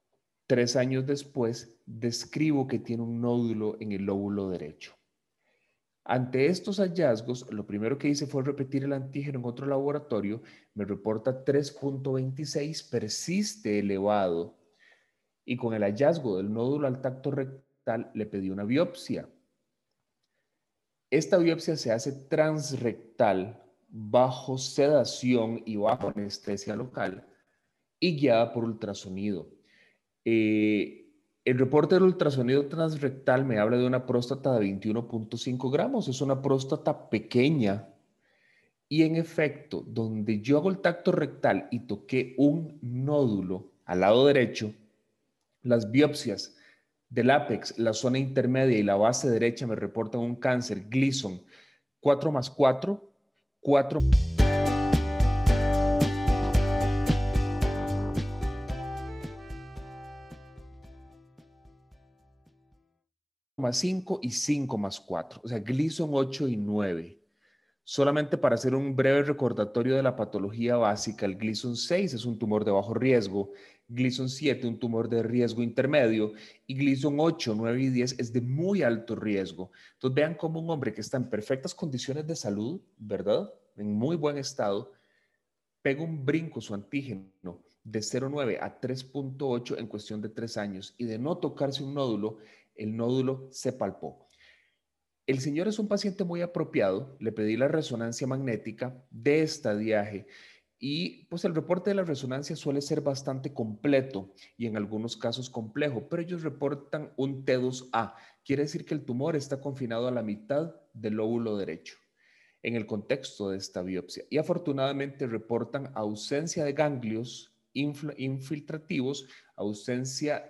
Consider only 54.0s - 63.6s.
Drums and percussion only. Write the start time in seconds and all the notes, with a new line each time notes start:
54.13 kick, open hi-hat
54.39 kick, open hi-hat, shaker
54.53 shaker
54.66 open hi-hat, shaker
54.93 snare, open hi-hat, shaker
55.20 kick, open hi-hat, shaker
55.46 kick, open hi-hat, shaker
55.60 shaker
55.73 open hi-hat, shaker
56.00 snare, open hi-hat, shaker
56.14 shaker
56.27 kick, open hi-hat, shaker
56.42 snare
56.54 kick, open hi-hat, shaker
56.67 shaker
56.81 open hi-hat, shaker
57.06 snare, open hi-hat, shaker
57.34 kick, open hi-hat, shaker
57.61 kick, open hi-hat, shaker
57.74 shaker
57.88 open hi-hat, shaker
58.15 snare, open hi-hat, shaker
58.28 shaker
58.42 kick, open hi-hat, shaker
58.69 kick, open hi-hat, shaker
58.83 shaker
58.97 open hi-hat, shaker
59.23 snare, open hi-hat, shaker
59.50 kick, open hi-hat, shaker
59.77 kick, open hi-hat, shaker
59.91 shaker
60.04 open hi-hat, shaker
60.30 snare, open hi-hat, shaker
60.45 shaker
60.58 kick, open hi-hat, shaker
60.72 snare
60.84 kick, open hi-hat, shaker
61.00 shaker
61.12 open hi-hat, shaker
61.25 shaker
61.38 snare, open hi-hat, shaker
61.52 shaker
61.65 kick, open hi-hat, shaker
61.79 shaker
61.91 kick, open hi-hat, shaker
62.05 shaker
62.18 open hi-hat, shaker
62.32 shaker
62.46 snare, open hi-hat, shaker
62.60 shaker
62.72 kick, open hi-hat, shaker
62.87 shaker